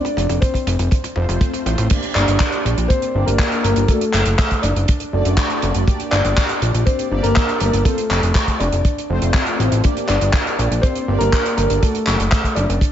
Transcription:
Already playing: grand piano D4 D5
0.05 closed hi-hat, mid tom
0.17 analog synth bass F1, closed hi-hat, mid tom
0.29 analog synth bass F1, closed hi-hat, mid tom
0.40 grand piano C4 C5, kick, closed hi-hat, mid tom
0.54 kick, closed hi-hat, mid tom
0.67 analog synth bass F1, closed hi-hat, mid tom
0.79 analog synth bass F1, closed hi-hat, mid tom
0.91 kick, closed hi-hat, mid tom
1.04 closed hi-hat, mid tom
1.16 analog synth bass F1, analog polysynth A3 C4 F4 C5, mid tom
1.29 analog synth bass F1, analog polysynth A3 C4 F4 C5, closed hi-hat, mid tom
1.41 kick, closed hi-hat, mid tom
1.53 closed hi-hat, mid tom
1.66 analog synth bass A1, analog polysynth A3 C4 F4 C5, closed hi-hat, mid tom
1.78 analog synth bass A1, closed hi-hat, mid tom
1.90 analog polysynth A#3 D4 G4 D5, kick, closed hi-hat, crash
2.03 closed hi-hat
2.14 analog synth bass G1, grand piano D4 D5, clap, closed hi-hat
2.28 analog synth bass G1, closed hi-hat
2.40 kick, clap, closed hi-hat
2.52 closed hi-hat
2.65 analog synth bass A#1, closed hi-hat
2.77 analog synth bass A#1, closed hi-hat
2.88 grand piano C4 C5, kick, closed hi-hat
3.02 closed hi-hat
3.15 analog synth bass G1, analog polysynth A#3 D4 G4 D5
3.26 analog synth bass G1, grand piano A#3 A#4, closed hi-hat
3.39 kick, clap, closed hi-hat
3.52 closed hi-hat
3.63 analog synth bass G1, grand piano A#3 A#4, closed hi-hat
3.76 analog synth bass G1, closed hi-hat
3.88 analog polysynth A3 D4 F#4 D5, grand piano A3 A4, kick, closed hi-hat
4.01 closed hi-hat
4.14 analog synth bass F#1, clap, closed hi-hat
4.25 analog synth bass F#1, closed hi-hat
4.39 kick, clap, closed hi-hat
4.51 kick, closed hi-hat
4.62 analog synth bass F#1, grand piano D4 D5, closed hi-hat
4.76 analog synth bass F#1, closed hi-hat
4.88 kick, closed hi-hat
5.00 closed hi-hat
5.13 analog synth bass F#1, analog polysynth A3 D4 F#4 D5
5.25 analog synth bass F#1, closed hi-hat
5.37 kick, clap, closed hi-hat
5.50 closed hi-hat
5.62 analog synth bass F#1, closed hi-hat
5.75 analog synth bass F#1, closed hi-hat
5.88 analog polysynth A#3 D4 G4 D5, kick, closed hi-hat
6.00 closed hi-hat
6.11 analog synth bass G1, grand piano D4 D5, clap, closed hi-hat
6.25 analog synth bass G1, closed hi-hat
6.37 kick, clap, closed hi-hat
6.49 closed hi-hat
6.62 analog synth bass A#1, closed hi-hat
6.74 analog synth bass A#1, closed hi-hat
6.86 grand piano C4 C5, kick, closed hi-hat
6.99 closed hi-hat
7.11 analog synth bass G1, analog polysynth A#3 D4 G4 D5
7.23 analog synth bass G1, grand piano A#3 A#4, closed hi-hat
7.36 kick, clap, closed hi-hat
7.49 closed hi-hat
7.60 analog synth bass G1, grand piano A#3 A#4, closed hi-hat
7.73 analog synth bass G1, closed hi-hat
7.85 analog polysynth A3 C4 F4 C5, grand piano A3 A4, kick, closed hi-hat
7.98 closed hi-hat
8.10 analog synth bass F1, clap, closed hi-hat
8.23 analog synth bass F1, closed hi-hat
8.35 kick, clap, closed hi-hat
8.48 kick, closed hi-hat
8.59 analog synth bass F1, grand piano D4 D5, closed hi-hat
8.72 analog synth bass F1, closed hi-hat
8.85 kick, closed hi-hat
8.98 closed hi-hat
9.10 analog synth bass F1, analog polysynth A3 C4 F4 C5
9.22 analog synth bass F1, closed hi-hat
9.34 kick, clap, closed hi-hat
9.46 closed hi-hat
9.59 analog synth bass A1, closed hi-hat
9.72 analog synth bass A1, closed hi-hat
9.84 analog polysynth A#3 D4 G4 D5, kick, closed hi-hat
9.97 closed hi-hat
10.08 analog synth bass G1, grand piano D4 D5, clap, closed hi-hat
10.21 analog synth bass G1, closed hi-hat
10.33 kick, clap, closed hi-hat
10.47 closed hi-hat
10.59 analog synth bass A#1, closed hi-hat
10.71 analog synth bass A#1, closed hi-hat
10.82 grand piano C4 C5, kick, closed hi-hat
10.95 closed hi-hat
11.08 analog synth bass G1, analog polysynth A#3 D4 G4 D5
11.19 analog synth bass G1, grand piano A#3 A#4, closed hi-hat
11.33 kick, clap, closed hi-hat
11.45 closed hi-hat
11.56 analog synth bass G1, grand piano A#3 A#4, closed hi-hat
11.70 analog synth bass G1, closed hi-hat
11.80 analog polysynth A3 D4 F#4 D5, grand piano A3 A4, kick, closed hi-hat
11.95 closed hi-hat
12.07 analog synth bass F#1, clap, closed hi-hat
12.20 analog synth bass F#1, closed hi-hat
12.32 kick, clap, closed hi-hat
12.44 kick, closed hi-hat
12.55 analog synth bass F#1, grand piano D4 D5, closed hi-hat
12.69 analog synth bass F#1, closed hi-hat
12.81 kick, closed hi-hat

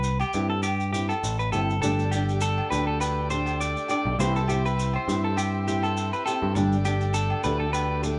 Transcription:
Already playing: picked electric bass C2, clean electric guitar B4
0.04 maracas
0.20 clean electric guitar G4, low agogo, maracas
0.33 picked electric bass G2, nylon-string guitar C4 E4 G4, maracas
0.50 clean electric guitar A4
0.63 clean electric guitar G4, low agogo, maracas
0.80 maracas
0.92 nylon-string guitar C4 E4 G4, clean electric guitar G4, maracas
1.09 clean electric guitar A4, low agogo, maracas
1.23 picked electric bass A1, maracas
1.39 clean electric guitar B4, maracas
1.52 picked electric bass G1, nylon-string guitar C4 E4 G4, clean electric guitar A4, low agogo, maracas
1.70 maracas
1.81 picked electric bass G1, transistor combo organ A3 D4 G4, nylon-string guitar A3 D4 G4, clean electric guitar A4, maracas
1.99 maracas
2.11 nylon-string guitar D4 G4, clean electric guitar G4, low agogo, maracas
2.29 maracas
2.41 clean electric guitar A4, maracas
2.58 low agogo
2.70 picked electric bass D2, nylon-string guitar D4 G4, clean electric guitar B4, maracas
2.87 clean electric guitar A4
3.00 clean electric guitar B4, low agogo, maracas
3.30 nylon-string guitar D4 G4, clean electric guitar C5, maracas
3.46 low agogo, maracas
3.61 clean electric guitar D5, maracas
3.77 maracas
3.88 nylon-string guitar D4 G4, clean electric guitar D5, low agogo, maracas
4.05 picked electric bass B1
4.19 picked electric bass C2, nylon-string guitar E3 C4 E4 G4, transistor combo organ C4 E4, clean electric guitar C5, maracas
4.36 clean electric guitar A4, maracas
4.48 nylon-string guitar C4 E4 G4, clean electric guitar G4, low agogo, maracas
4.66 clean electric guitar B4, maracas
4.79 maracas
4.93 clean electric guitar C5, low agogo
5.08 picked electric bass G2, nylon-string guitar C4 E4 G4, maracas
5.24 clean electric guitar A4
5.37 clean electric guitar G4, low agogo, maracas
5.67 nylon-string guitar C4 E4 G4, clean electric guitar G4, maracas
5.83 clean electric guitar A4, low agogo, maracas
5.97 maracas
6.13 clean electric guitar B4, maracas
6.26 nylon-string guitar G4, clean electric guitar A4, low agogo, maracas
6.30 nylon-string guitar C4
6.42 picked electric bass G2
6.55 picked electric bass G1, nylon-string guitar G3 D4 G4, transistor combo organ A3 D4, muted clean electric guitar stroke, muted nylon-string guitar stroke, maracas
6.72 maracas
6.85 nylon-string guitar D4, clean electric guitar G4, low agogo, maracas
7.01 maracas
7.14 clean electric guitar A4, maracas
7.30 low agogo
7.44 picked electric bass D2, nylon-string guitar A3 D4 G4, clean electric guitar B4, maracas
7.60 clean electric guitar A4
7.73 clean electric guitar B4, low agogo, maracas
8.03 nylon-string guitar A3 D4 G4, muted clean electric guitar stroke, maracas

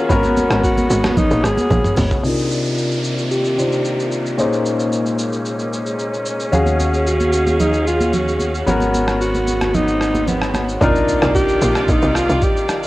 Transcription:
Already playing: grand piano C#4 F4 F#4 A#4, string section F#4
0.09 log drum bass G#1, string section G#3 B3, grand piano B3 C#4 F#4 A#4, kick, shaker
0.23 high conga, shaker
0.37 high conga, shaker
0.50 log drum bass G#1, cross-stick, shaker
0.64 alto saxophone F#4, kick, shaker
0.77 high conga, shaker
0.90 log drum bass G#1, shaker
1.04 cross-stick, snare, high conga, shaker
1.17 alto saxophone D#4, kick, low conga, shaker
1.31 log drum bass A#1, shaker
1.44 log drum bass G#1, alto saxophone G#4, cross-stick, shaker
1.57 high conga, shaker
1.70 log drum bass A#1, kick, high tom, low conga, shaker
1.84 mid tom, shaker
1.96 log drum bass G#1, mid tom, open hi-hat, high conga, shaker
2.11 floor tom, shaker
2.23 grand piano C3 D4 D#4 F4 A#4, string section C3 D#3 A#3 F4 D5, downlifter, shaker
2.38 shaker
2.51 shaker
2.65 shaker
2.78 shaker
2.91 shaker
3.04 shaker
3.18 shaker
3.31 alto saxophone G4, shaker
3.45 shaker
3.58 grand piano C3 D4 D#4 F4 C5, shaker
3.72 shaker
3.85 shaker
3.99 shaker
4.12 shaker
4.26 shaker
4.38 grand piano A#2 C#4 D#4 G#4 C5, string section G#3 C#4, shaker
4.53 shaker
4.66 shaker
4.79 shaker
4.92 shaker
5.06 shaker
5.19 shaker
5.33 shaker
5.45 shaker
5.59 shaker
5.73 shaker
5.86 shaker
5.99 shaker
6.14 shaker
6.26 shaker
6.40 shaker
6.52 analog synth bass D#2, string section D#3 F#4 G#4 F5, grand piano C#4 F#4 G#4 F5, swell, low conga, shaker
6.66 high conga, shaker
6.80 high conga, shaker
6.94 shaker
7.06 alto saxophone F#4, shaker
7.20 high conga, shaker
7.33 shaker
7.47 high conga, shaker
7.60 alto saxophone D#4, low conga, shaker
7.73 shaker
7.87 alto saxophone F4, shaker
8.01 high conga, shaker
8.13 alto saxophone F#4, low conga, shaker
8.28 shaker
8.40 high conga, shaker
8.54 shaker
8.66 analog synth bass G#1, string section G#3 B3, grand piano B3 C#4 F#4 A#4, low conga, shaker
8.80 high conga, shaker
8.94 high conga, shaker
9.08 cross-stick, shaker
9.21 alto saxophone F#4, shaker
9.35 high conga, shaker
9.47 high conga, shaker
9.61 cross-stick, high conga, shaker
9.74 alto saxophone D#4, low conga, shaker
9.88 shaker
10.01 cross-stick, shaker
10.15 high conga, shaker
10.28 alto saxophone B3, low conga, shaker
10.42 cross-stick, shaker
10.54 cross-stick, high conga, shaker
10.69 shaker
10.81 log drum bass C2, string section C3 D#3 A#3 F4 D5, grand piano D4 D#4 F4 A#4, kick, impact, shaker
10.95 shaker
11.08 shaker
11.22 log drum bass C2, cross-stick, shaker
11.35 alto saxophone G4, kick, shaker
11.49 shaker
11.62 log drum bass A#1, shaker
11.75 cross-stick, shaker
11.88 log drum bass A#1, alto saxophone D#4, kick, shaker
12.02 log drum bass C2, shaker
12.15 alto saxophone F4, cross-stick, shaker
12.29 log drum bass C2, shaker
12.42 alto saxophone G4, kick, shaker
12.57 shaker
12.69 cross-stick, shaker
12.83 shaker

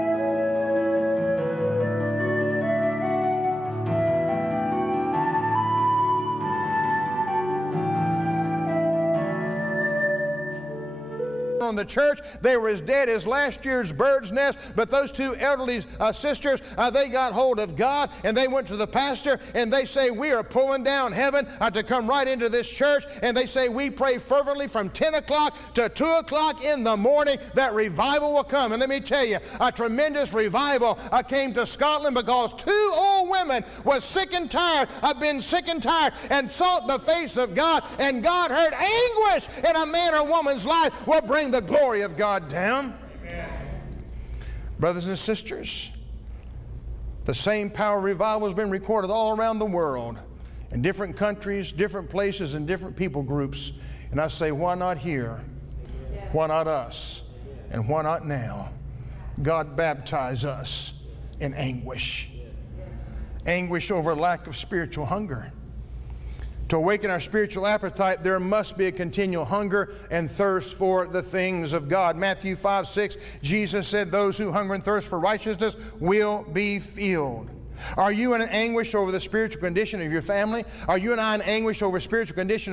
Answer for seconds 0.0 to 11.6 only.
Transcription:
Already playing: harp A1 E2 G#3 A3 E4 G#4, flute E5
0.14 harp G#4, flute C#5
0.35 harp E4
0.55 harp G#4
0.76 harp E4
0.96 harp A3
1.16 harp E2
1.38 harp D2, flute B4
1.59 harp A2
1.80 harp A3, flute D5
2.00 harp D4
2.20 harp F#4
2.40 harp D4
2.61 harp F#4, flute E5
2.83 harp D4
3.02 harp F#4, flute F#5
3.23 harp D4
3.44 harp A3
3.65 harp A2
3.86 harp E2, flute E5
4.07 harp B2
4.28 harp A3, flute G5
4.50 harp D4
4.72 harp F#4
4.93 harp D4
5.13 harp D2, flute A5
5.35 harp A2
5.55 harp A3, flute B5
5.77 harp D4
5.98 harp F#4
6.19 harp D4
6.40 harp G1, flute A5
6.62 harp D2
6.83 harp B3
7.05 harp D4
7.27 harp F#4, flute G5
7.50 harp D4
7.72 harp A1, flute G5
7.95 harp E2
8.20 harp B3
8.44 harp D4
8.67 harp E4, flute E5
8.93 harp D4
9.14 harp D2 A3 C#4 F#4 E5, flute D5
10.68 flute A4
11.19 flute B4

